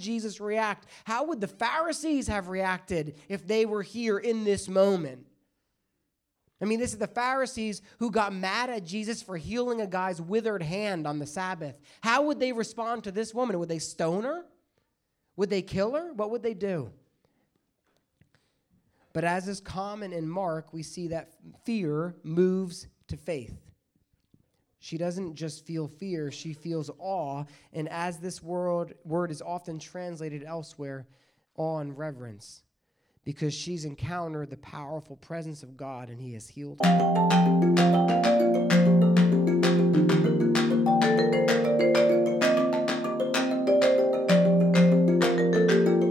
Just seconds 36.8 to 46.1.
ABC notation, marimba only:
X:1
M:12/8
L:1/8
Q:3/8=129
K:Fmix
V:1 name="Marimba"
f g a g2 z f g f d3 | c8 z4 | z3 A B c B d c d3 | e6 z2 d c2 z |
d3 c3 B B A G3 |]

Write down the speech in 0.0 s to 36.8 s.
Jesus react? How would the Pharisees have reacted if they were here in this moment? I mean, this is the Pharisees who got mad at Jesus for healing a guy's withered hand on the Sabbath. How would they respond to this woman? Would they stone her? Would they kill her? What would they do? But as is common in Mark, we see that fear moves to faith. She doesn't just feel fear, she feels awe. And as this word, word is often translated elsewhere, awe and reverence, because she's encountered the powerful presence of God and he has healed